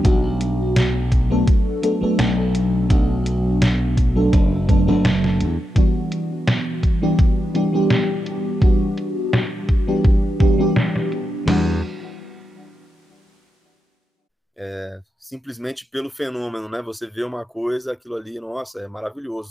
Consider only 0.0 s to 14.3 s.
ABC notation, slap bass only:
X:1
M:4/4
L:1/16
Q:"Swing 16ths" 1/4=84
K:Em
V:1 name="Slap bass" clef=bass
B,,,8 z4 B,,,4 | B,,,8 F,,,3 F,,,3 E,, z | z16 | z16 |
E,,2 z12 z2 |]